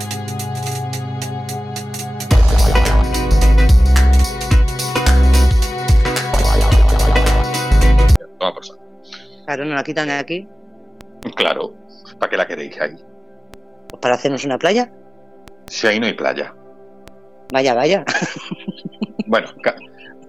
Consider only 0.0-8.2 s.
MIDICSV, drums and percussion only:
0, 0, Header, 1, 2, 480
1, 0, Start_track
1, 0, Tempo, 550459
1, 99, Time_signature, 4, 2, 24, 8
1, 7112, End_track
2, 0, Start_track
2, 0, Title_t, "Drums"
2, 4, Note_on_c, 9, 42, 66
2, 92, Note_off_c, 9, 42, 0
2, 94, Note_on_c, 9, 42, 88
2, 181, Note_off_c, 9, 42, 0
2, 244, Note_on_c, 9, 42, 43
2, 331, Note_off_c, 9, 42, 0
2, 344, Note_on_c, 9, 42, 67
2, 431, Note_off_c, 9, 42, 0
2, 481, Note_on_c, 9, 42, 23
2, 497, Note_off_c, 9, 42, 0
2, 497, Note_on_c, 9, 42, 27
2, 546, Note_off_c, 9, 42, 0
2, 546, Note_on_c, 9, 42, 30
2, 573, Note_off_c, 9, 42, 0
2, 573, Note_on_c, 9, 42, 35
2, 580, Note_off_c, 9, 42, 0
2, 580, Note_on_c, 9, 42, 76
2, 622, Note_off_c, 9, 42, 0
2, 622, Note_on_c, 9, 42, 40
2, 655, Note_off_c, 9, 42, 0
2, 655, Note_on_c, 9, 42, 44
2, 742, Note_off_c, 9, 42, 0
2, 812, Note_on_c, 9, 42, 75
2, 899, Note_off_c, 9, 42, 0
2, 1061, Note_on_c, 9, 42, 83
2, 1148, Note_off_c, 9, 42, 0
2, 1297, Note_on_c, 9, 42, 69
2, 1384, Note_off_c, 9, 42, 0
2, 1535, Note_on_c, 9, 42, 78
2, 1623, Note_off_c, 9, 42, 0
2, 1691, Note_on_c, 9, 42, 64
2, 1735, Note_off_c, 9, 42, 0
2, 1735, Note_on_c, 9, 42, 69
2, 1822, Note_off_c, 9, 42, 0
2, 1921, Note_on_c, 9, 42, 68
2, 2008, Note_off_c, 9, 42, 0
2, 2011, Note_on_c, 9, 54, 45
2, 2013, Note_on_c, 9, 42, 93
2, 2020, Note_on_c, 9, 36, 125
2, 2021, Note_on_c, 9, 49, 105
2, 2098, Note_off_c, 9, 54, 0
2, 2100, Note_off_c, 9, 42, 0
2, 2107, Note_off_c, 9, 36, 0
2, 2108, Note_off_c, 9, 49, 0
2, 2164, Note_on_c, 9, 54, 20
2, 2166, Note_on_c, 9, 42, 56
2, 2251, Note_off_c, 9, 54, 0
2, 2252, Note_off_c, 9, 42, 0
2, 2252, Note_on_c, 9, 42, 81
2, 2260, Note_on_c, 9, 54, 78
2, 2339, Note_off_c, 9, 42, 0
2, 2347, Note_off_c, 9, 54, 0
2, 2403, Note_on_c, 9, 54, 33
2, 2489, Note_off_c, 9, 54, 0
2, 2489, Note_on_c, 9, 54, 46
2, 2493, Note_on_c, 9, 39, 113
2, 2495, Note_on_c, 9, 42, 86
2, 2577, Note_off_c, 9, 54, 0
2, 2580, Note_off_c, 9, 39, 0
2, 2582, Note_off_c, 9, 42, 0
2, 2647, Note_on_c, 9, 54, 21
2, 2735, Note_off_c, 9, 54, 0
2, 2741, Note_on_c, 9, 42, 80
2, 2741, Note_on_c, 9, 54, 71
2, 2828, Note_off_c, 9, 42, 0
2, 2828, Note_off_c, 9, 54, 0
2, 2883, Note_on_c, 9, 54, 31
2, 2970, Note_off_c, 9, 54, 0
2, 2976, Note_on_c, 9, 54, 37
2, 2977, Note_on_c, 9, 42, 91
2, 3063, Note_off_c, 9, 54, 0
2, 3064, Note_off_c, 9, 42, 0
2, 3122, Note_on_c, 9, 54, 20
2, 3125, Note_on_c, 9, 37, 37
2, 3209, Note_off_c, 9, 54, 0
2, 3212, Note_off_c, 9, 37, 0
2, 3218, Note_on_c, 9, 36, 98
2, 3219, Note_on_c, 9, 54, 72
2, 3305, Note_off_c, 9, 36, 0
2, 3306, Note_off_c, 9, 54, 0
2, 3361, Note_on_c, 9, 54, 30
2, 3448, Note_off_c, 9, 54, 0
2, 3453, Note_on_c, 9, 54, 40
2, 3458, Note_on_c, 9, 39, 116
2, 3464, Note_on_c, 9, 42, 91
2, 3540, Note_off_c, 9, 54, 0
2, 3545, Note_off_c, 9, 39, 0
2, 3551, Note_off_c, 9, 42, 0
2, 3604, Note_on_c, 9, 42, 70
2, 3610, Note_on_c, 9, 54, 19
2, 3656, Note_off_c, 9, 42, 0
2, 3656, Note_on_c, 9, 42, 75
2, 3697, Note_off_c, 9, 54, 0
2, 3699, Note_on_c, 9, 54, 73
2, 3743, Note_off_c, 9, 42, 0
2, 3787, Note_off_c, 9, 54, 0
2, 3842, Note_on_c, 9, 54, 32
2, 3848, Note_on_c, 9, 42, 80
2, 3929, Note_off_c, 9, 54, 0
2, 3935, Note_off_c, 9, 42, 0
2, 3936, Note_on_c, 9, 42, 92
2, 3937, Note_on_c, 9, 36, 127
2, 3940, Note_on_c, 9, 54, 41
2, 4023, Note_off_c, 9, 42, 0
2, 4025, Note_off_c, 9, 36, 0
2, 4027, Note_off_c, 9, 54, 0
2, 4081, Note_on_c, 9, 42, 55
2, 4086, Note_on_c, 9, 54, 18
2, 4168, Note_off_c, 9, 42, 0
2, 4173, Note_off_c, 9, 54, 0
2, 4175, Note_on_c, 9, 42, 87
2, 4180, Note_on_c, 9, 54, 80
2, 4263, Note_off_c, 9, 42, 0
2, 4268, Note_off_c, 9, 54, 0
2, 4321, Note_on_c, 9, 42, 54
2, 4325, Note_on_c, 9, 54, 27
2, 4327, Note_on_c, 9, 37, 43
2, 4408, Note_off_c, 9, 42, 0
2, 4412, Note_off_c, 9, 54, 0
2, 4414, Note_off_c, 9, 37, 0
2, 4421, Note_on_c, 9, 54, 43
2, 4422, Note_on_c, 9, 39, 126
2, 4422, Note_on_c, 9, 42, 82
2, 4508, Note_off_c, 9, 54, 0
2, 4509, Note_off_c, 9, 39, 0
2, 4509, Note_off_c, 9, 42, 0
2, 4563, Note_on_c, 9, 54, 21
2, 4650, Note_off_c, 9, 54, 0
2, 4653, Note_on_c, 9, 42, 83
2, 4662, Note_on_c, 9, 54, 79
2, 4740, Note_off_c, 9, 42, 0
2, 4749, Note_off_c, 9, 54, 0
2, 4804, Note_on_c, 9, 36, 64
2, 4809, Note_on_c, 9, 54, 31
2, 4891, Note_off_c, 9, 36, 0
2, 4897, Note_off_c, 9, 54, 0
2, 4900, Note_on_c, 9, 54, 37
2, 4902, Note_on_c, 9, 42, 90
2, 4987, Note_off_c, 9, 54, 0
2, 4989, Note_off_c, 9, 42, 0
2, 5041, Note_on_c, 9, 54, 19
2, 5128, Note_off_c, 9, 54, 0
2, 5129, Note_on_c, 9, 54, 76
2, 5132, Note_on_c, 9, 42, 86
2, 5138, Note_on_c, 9, 36, 110
2, 5142, Note_on_c, 9, 37, 51
2, 5188, Note_off_c, 9, 37, 0
2, 5188, Note_on_c, 9, 37, 41
2, 5216, Note_off_c, 9, 54, 0
2, 5219, Note_off_c, 9, 42, 0
2, 5223, Note_off_c, 9, 37, 0
2, 5223, Note_on_c, 9, 37, 34
2, 5225, Note_off_c, 9, 36, 0
2, 5283, Note_on_c, 9, 39, 34
2, 5286, Note_on_c, 9, 54, 29
2, 5287, Note_off_c, 9, 37, 0
2, 5287, Note_on_c, 9, 37, 29
2, 5302, Note_off_c, 9, 37, 0
2, 5302, Note_on_c, 9, 37, 24
2, 5352, Note_off_c, 9, 37, 0
2, 5352, Note_on_c, 9, 37, 19
2, 5370, Note_off_c, 9, 39, 0
2, 5374, Note_off_c, 9, 54, 0
2, 5376, Note_on_c, 9, 42, 81
2, 5377, Note_on_c, 9, 39, 116
2, 5379, Note_on_c, 9, 54, 41
2, 5439, Note_off_c, 9, 37, 0
2, 5464, Note_off_c, 9, 39, 0
2, 5464, Note_off_c, 9, 42, 0
2, 5466, Note_off_c, 9, 54, 0
2, 5527, Note_on_c, 9, 42, 69
2, 5532, Note_on_c, 9, 54, 22
2, 5571, Note_off_c, 9, 42, 0
2, 5571, Note_on_c, 9, 42, 85
2, 5619, Note_off_c, 9, 54, 0
2, 5619, Note_on_c, 9, 54, 73
2, 5658, Note_off_c, 9, 42, 0
2, 5706, Note_off_c, 9, 54, 0
2, 5763, Note_on_c, 9, 42, 84
2, 5763, Note_on_c, 9, 54, 32
2, 5850, Note_off_c, 9, 42, 0
2, 5850, Note_off_c, 9, 54, 0
2, 5858, Note_on_c, 9, 36, 126
2, 5861, Note_on_c, 9, 54, 40
2, 5863, Note_on_c, 9, 42, 90
2, 5945, Note_off_c, 9, 36, 0
2, 5948, Note_off_c, 9, 54, 0
2, 5950, Note_off_c, 9, 42, 0
2, 6005, Note_on_c, 9, 54, 19
2, 6007, Note_on_c, 9, 42, 54
2, 6092, Note_off_c, 9, 54, 0
2, 6094, Note_off_c, 9, 42, 0
2, 6096, Note_on_c, 9, 54, 72
2, 6102, Note_on_c, 9, 42, 84
2, 6184, Note_off_c, 9, 54, 0
2, 6189, Note_off_c, 9, 42, 0
2, 6245, Note_on_c, 9, 54, 30
2, 6332, Note_off_c, 9, 54, 0
2, 6339, Note_on_c, 9, 39, 120
2, 6339, Note_on_c, 9, 54, 41
2, 6343, Note_on_c, 9, 42, 93
2, 6426, Note_off_c, 9, 39, 0
2, 6427, Note_off_c, 9, 54, 0
2, 6430, Note_off_c, 9, 42, 0
2, 6485, Note_on_c, 9, 54, 20
2, 6572, Note_off_c, 9, 54, 0
2, 6574, Note_on_c, 9, 42, 74
2, 6579, Note_on_c, 9, 54, 68
2, 6661, Note_off_c, 9, 42, 0
2, 6666, Note_off_c, 9, 54, 0
2, 6729, Note_on_c, 9, 54, 28
2, 6813, Note_on_c, 9, 42, 81
2, 6815, Note_off_c, 9, 54, 0
2, 6815, Note_on_c, 9, 54, 41
2, 6900, Note_off_c, 9, 42, 0
2, 6902, Note_off_c, 9, 54, 0
2, 6965, Note_on_c, 9, 54, 20
2, 6968, Note_on_c, 9, 37, 35
2, 7051, Note_on_c, 9, 42, 73
2, 7052, Note_off_c, 9, 54, 0
2, 7056, Note_off_c, 9, 37, 0
2, 7057, Note_on_c, 9, 36, 109
2, 7057, Note_on_c, 9, 54, 67
2, 7112, Note_off_c, 9, 36, 0
2, 7112, Note_off_c, 9, 42, 0
2, 7112, Note_off_c, 9, 54, 0
2, 7112, End_track
0, 0, End_of_file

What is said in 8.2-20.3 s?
Toma por. Claro, no la quitan de aquí. Claro, ¿para qué la queréis ahí? Pues para hacernos una playa. Si ahí no hay playa. Vaya, vaya. Bueno, Ca-